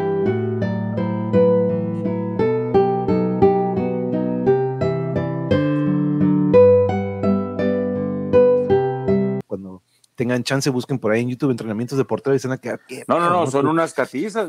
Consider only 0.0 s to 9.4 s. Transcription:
Already playing: G2 E3 G3 E4 G4
0.26 A2 F#4
0.62 F#3 D5
0.97 F#3 E4 C5
1.33 F#3 E4 B4
1.69 E3
2.05 F#3 E4
2.39 B2 A4
2.74 F#3 G4
3.08 F#3 D#4 A4
3.42 F#3 D#4 G4
3.76 B3 F#4
4.12 F#3 D#4
4.46 C3 G4
4.81 E3 E5
5.16 E3 E4 D5
5.51 D3 C5
5.86 F#3
6.20 F#3 D4
6.54 G2 B4
6.89 G3 F#5
7.23 G3 B3 E5
7.58 G3 B3 D5
7.95 D3
8.33 G3 B3 B4
8.70 C3 G4
9.08 G3 E5

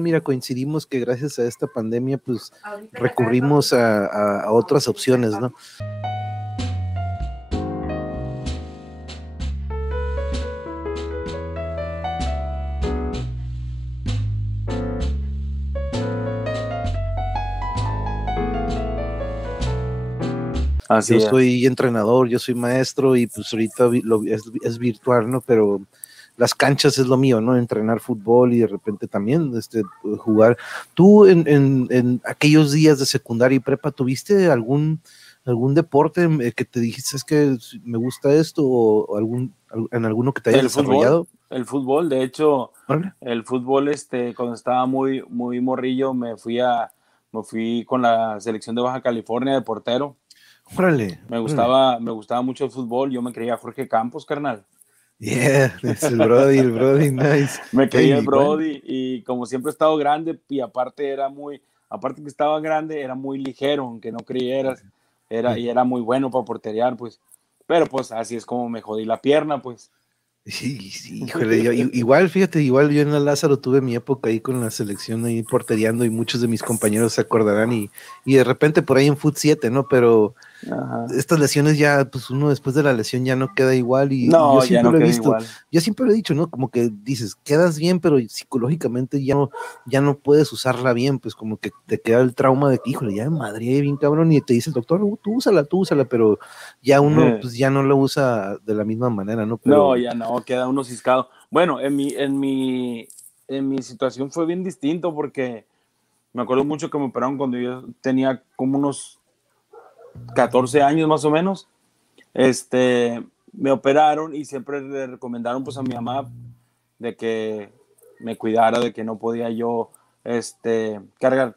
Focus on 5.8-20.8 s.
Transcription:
Already playing: G#2 D#5
6.04 F#5
6.58 F#2, snare, hi-hat pedal
6.96 F5
7.20 muted upright bass stroke, kick
7.51 F2 D#3 G#3 C4 F#4, brush sweep, snare
7.82 D#2
7.89 D#5
8.14 C2
8.45 D#2, snare, hi-hat pedal
9.08 snare
9.40 C#2, brush sweep, snare
9.70 A4
9.91 B4
10.17 C#5
10.32 D2, snare, hi-hat pedal
10.42 B4
10.66 E4
10.85 G#4
10.95 snare
11.11 B4
11.26 E2, brush sweep, snare
11.33 C#5
11.56 E5
11.78 D5
12.04 F#5
12.19 C#2, snare, hi-hat pedal
12.26 E5
12.81 F#3 B3 D4 G#4, kick, snare
13.13 B1, brush sweep, snare
14.06 G#1, snare, hi-hat pedal
14.67 F3 B3 C#4 A4, snare
15.00 C#2, brush sweep, snare
15.75 C#5
15.92 A1 F3 B3 C#4 A4, snare, hi-hat pedal
16.02 B4
16.26 C#5
16.46 D#5
16.54 snare
16.71 F5
16.84 F#1, brush sweep, snare
16.94 E5
17.17 F#5
17.35 G#5
17.62 B5
17.75 G#1, snare, hi-hat pedal
17.85 A5
18.06 G#5
18.27 F#5
18.36 E3 A3 B3 G#4
18.54 F5
18.68 A1, brush sweep, snare
18.76 E5
18.98 D5
19.20 C#5
19.45 B4
19.60 B1, snare, hi-hat pedal
19.66 A4
20.20 E3 B3 C#4 G4, snare
20.54 C#2, brush sweep, snare

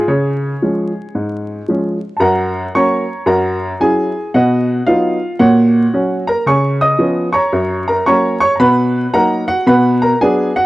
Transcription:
0.08 C#3 G#4 C#5
0.62 F3 G#3 C#4
1.15 G#2
1.68 F3 G#3 C#4
2.17 F#2 A5 A#5
2.22 A#4 F#5
2.75 F#3 A#3 C#4 C#5 A#5 C#6
3.26 F#2 A#4 F#5 A#5
3.80 F#3 C#4 E4 G#4 G#5
4.34 B2 F#4 D#5 F#5
4.86 F#3 B3 D#4 F4 F5
5.39 A#2 F#4 C#5 F#5
5.94 F#3 C#4
6.27 A#4 A#5
6.46 C#3 C#5 G#5 C#6
6.81 D#5 D#6
6.99 F3 B3 C#4
7.33 C#5 A#5 C#6
7.53 F#2
7.88 A#4 A#5
8.06 F#3 A#3 C#4 C#5 A#5 C#6
8.40 C#5 C#6
8.56 B2 A#5
8.60 B4 F#5 B5
9.13 F#3 A#3 D#4 A#4 F#5 A#5
9.48 F#4 F#5
9.67 B2 B4 F#5 B5
10.02 A#4 A#5
10.21 F#3 B3 D4 G#4 G#5
10.56 F#4 F#5

